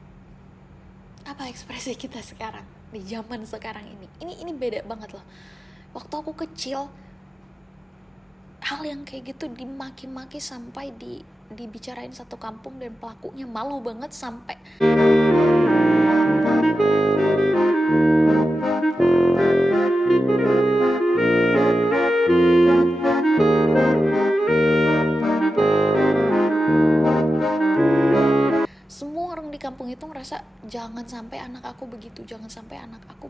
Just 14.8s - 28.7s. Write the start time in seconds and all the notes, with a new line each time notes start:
Already playing: D#2 A#3 G4
14.95 G3 A#3 D#4 G4
15.31 G3 A#3 D#4 F4
15.66 A#1 G3 D#4
16.06 G3 A#3 D#4
16.24 D2
16.42 C2 G3 A#3 D#4
16.61 A#1 D#4
16.78 G#1 G#4
17.15 G#3 C4 D#4 G4
17.37 G4
17.53 G#3 C4 D#4 F4
17.73 D#4
17.89 D#2
18.25 G#3 C4 D#4
18.61 G#3 C4 D#4
18.82 D#4
18.98 F1 F4
19.35 G#3 C4 F4 G4
19.70 G#3 C4 F4
20.07 C2 F4
20.28 G#4
20.38 A#4
20.43 G#3 C4 F4 G#4
20.79 G#3 C4 F4
21.00 F4
21.17 A#1 A#4
21.54 A#3 C#4 F4 G#4
21.91 A#3 C#4 F4 A#4
22.28 F2 F4
22.65 A#3 C#4 F4
23.02 A#3 C#4 F4
23.23 D#4
23.38 D#2 G#4
23.67 G#4
23.75 G#3 C4 D#4 C5
23.95 G#4
24.01 G4
24.12 G#3 C4 D#4
24.39 G#4
24.48 D#2 A#4
24.84 G3 A#3 D#4
25.21 G3 A#3 D#4
25.40 G3 D#4
25.57 G#1 C4 G#4
25.93 G#3 C4 D#4 G4
26.13 A#3 G4
26.30 G#3 C4 D#4 F4
26.48 G#3 D#4
26.67 D#2
27.03 G#3 C4 D#4
27.39 G#3 C4 D#4
27.59 G3 D#4
27.76 C#2 G#3 E4
28.12 G#3 C#4 E4 G#4
28.49 G#3 C#4 E4